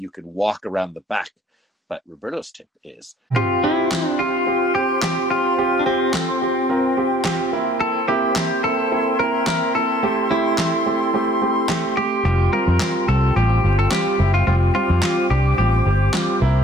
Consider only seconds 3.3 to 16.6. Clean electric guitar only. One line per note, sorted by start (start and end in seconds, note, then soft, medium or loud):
3.36 3.65 F4 medium
3.64 4.09 E4 medium
4.09 4.21 D4 medium
4.19 4.74 F4 loud
4.75 5.01 G4 loud
5.03 5.28 G4 loud
5.30 5.81 F4 loud
5.79 5.86 D4 medium
5.86 7.49 C4 medium
7.80 8.08 A4 loud
8.08 8.63 G4 loud
8.64 9.19 A4 loud
9.19 9.45 A#4 loud
9.47 9.75 A#4 loud
9.75 10.32 A4 loud
10.31 11.93 E4 medium
11.97 12.24 G4 medium
12.25 12.52 G4 medium
12.53 13.08 A#4 loud
13.08 13.36 A4 medium
13.36 13.78 G4 medium
13.79 13.91 A4 medium
13.92 14.31 G4 medium
14.34 14.46 F4 medium
14.47 14.55 F4 medium
14.75 15.26 F4 medium
15.30 15.57 G4 medium
15.58 16.37 G4 medium